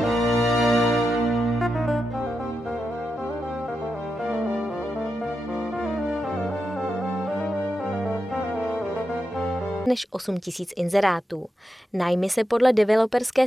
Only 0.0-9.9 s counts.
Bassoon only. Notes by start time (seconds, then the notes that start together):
0.04 A#3
1.61 F4
1.75 D#4
1.88 D4
2.13 C4
2.27 A#3
2.39 C4
2.65 A#3
2.79 A3
2.91 A#3
3.17 C4
3.30 D4
3.42 C4
3.68 A#3
3.81 A3
3.95 G3
4.19 A#3
4.33 A3
4.46 G3
4.71 F3
4.84 G3
4.96 A3
5.21 A#3
5.48 F3
5.72 F4
5.86 D#4
5.99 D4
6.24 C4
6.37 A#3
6.51 D4
6.76 C4
6.89 A#3
7.02 C4
7.28 D4
7.41 D#4
7.54 D4
7.80 C4
7.93 A#3
8.05 A3
8.31 C4
8.44 A#3
8.56 A3
8.82 G3
8.96 A3
9.09 A#3
9.35 C4
9.61 G3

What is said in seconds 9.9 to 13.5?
než 8 tisíc inzerátů. Nájmy se podle developerské